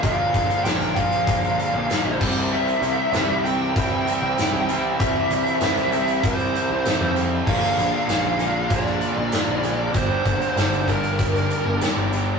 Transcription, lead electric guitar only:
X:1
M:4/4
L:1/8
Q:1/4=97
K:Cdor
V:1 name="Lead electric guitar"
f2 g f4 z | =e3 g4- g | =e4 c3 z | f4 d4 |
c3 B3 z2 |]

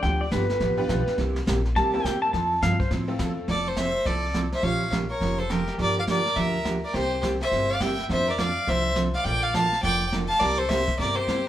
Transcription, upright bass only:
X:1
M:4/4
L:1/8
Q:"Swing" 1/4=208
K:F
V:1 name="Upright bass" clef=bass
D,,2 G,,,2 A,,,2 =B,,, z | C,,2 B,,,2 D,,2 E,,2 | F,,2 G,,2 A,,2 E,,2 | F,,,4 C,,4 |
B,,,4 F,,,4 | G,,,4 D,,4 | C,,4 G,,,4 | F,,4 C,,4 |
B,,,4 F,,,4 | C,,4 G,,,4 |]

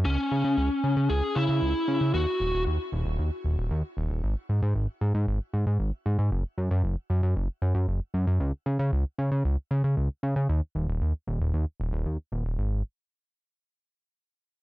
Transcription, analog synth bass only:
X:1
M:4/4
L:1/16
Q:1/4=115
K:D#phr
V:1 name="Analog synth bass" clef=bass
C,, z C, C, C,, z C, C, C,, z C, C, C,, z C, C, | D,, z D,,, D,,, D,, z D,,, D,,, D,, z D,,, D,,, D,, z D,,, D,,, | G,,, z G,, G,, G,,, z G,, G,, G,,, z G,, G,, G,,, z G,, G,, | F,,, z F,, F,, F,,, z F,, F,, F,,, z F,, F,, F,,, z F,, F,, |
C,, z C, C, C,, z C, C, C,, z C, C, C,, z C, C, | D,, z D,,, D,,, D,, z D,,, D,,, D,, z D,,, D,,, D,, z D,,, D,,, | G,,,2 z12 z2 |]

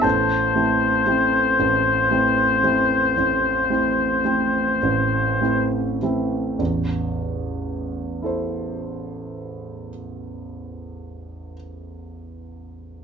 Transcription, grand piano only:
X:1
M:12/8
L:1/8
Q:3/8=37
K:Am
V:1 name="Grand piano"
[Aa]8- [Aa]3 z | z3 [EAc]8- [EAc] |]
V:2 name="Grand piano"
[A,,,A,,] [A,CE] [A,CE] [A,,,A,,] [A,CE] [A,CE] [A,,,A,,] [A,CE] [A,CE] [A,,,A,,] [A,CE] [A,CE] | [A,,,E,,]12 |]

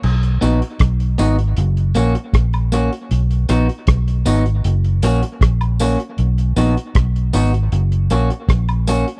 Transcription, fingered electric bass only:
X:1
M:4/4
L:1/16
Q:1/4=78
K:B
V:1 name="Fingered electric bass" clef=bass
B,,,2 A,,, z B,,,2 G,,,2 F,,,2 A,,, z A,,,3 z | B,,,2 A,,, z B,,,2 G,,,2 F,,,2 A,,, z A,,,3 z | B,,,2 A,,, z B,,,2 G,,,2 F,,,2 A,,, z A,,,3 z |]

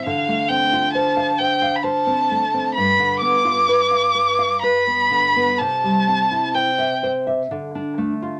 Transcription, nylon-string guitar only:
X:1
M:3/4
L:1/16
Q:1/4=64
K:Ddor
V:1 name="Nylon-string guitar"
D, A, C F c f c f c C A, C | G,, D, B, F B f B f B B, D, B, | C, G, C E c e c e D, D A, F |]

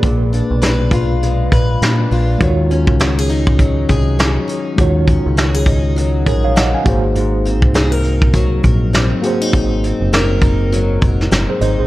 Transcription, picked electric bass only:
X:1
M:4/4
L:1/16
Q:"Swing 16ths" 1/4=101
K:Abmix
V:1 name="Picked electric bass" clef=bass
B,,,3 _C,,6- C,, B,,,2 B,,2 B,,,2 | E,,3 D,,6- D,, C,,4 z2 | E,,3 D,,6- D,, B,,,4 A,,,2- | A,,,3 C,,6- C,, B,,,4 z2 |
A,,,3 G,,,6- G,,, F,,,2 G,,, z A,,, B,,, |]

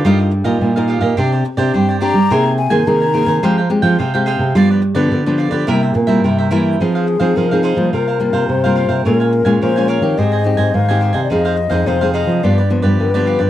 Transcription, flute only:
X:1
M:4/4
L:1/16
Q:1/4=107
K:Cm
V:1 name="Flute"
z12 g2 b2- | b2 a2 b6 z6 | z16 | [K:Fm] A4 B2 c2 B4 c4 |
B4 c2 d2 e4 f3- f/2 =d/2 | e4 c2 e2 =d4 =B4 |]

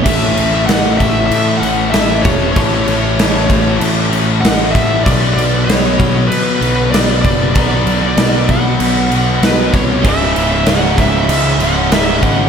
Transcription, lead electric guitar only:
X:1
M:4/4
L:1/8
Q:1/4=96
K:A
V:1 name="Lead electric guitar"
e2 f e e f e c | c4 z2 f e | d d c2 B2 d d- | d3 f3 B c |
e2 f e e f e f |]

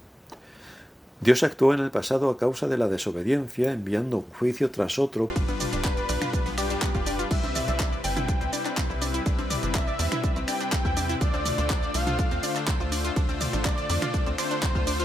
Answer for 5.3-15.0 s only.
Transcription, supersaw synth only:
X:1
M:4/4
L:1/8
Q:1/4=123
K:Ddor
V:1 name="Supersaw synth"
[G,,G,DFB]3 [G,,G,DFB]2 [G,,G,DFB]3 | [C,G,CEB]3 [C,G,CEB]4- [C,G,CEB] | [C,G,CEB]3 [C,G,CEB]4- [C,G,CEB] | [D,A,DFc]3 [D,A,DFc]4- [D,A,DFc] |
[D,A,DFc]3 [D,A,DFc]2 [D,A,DFc]3 |]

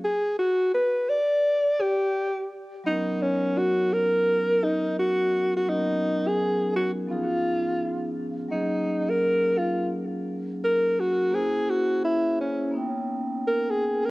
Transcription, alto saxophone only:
X:1
M:4/4
L:1/16
Q:"Swing 16ths" 1/4=85
K:F#
V:1 name="Alto saxophone"
G2 F2 B2 =d4 =G4 z2 | D2 C2 F2 A4 D2 F3 F | D3 G3 F2 E6 z2 | D3 A3 E2 z4 A2 F2 |
G2 F2 =E2 C2 z4 A G2 A |]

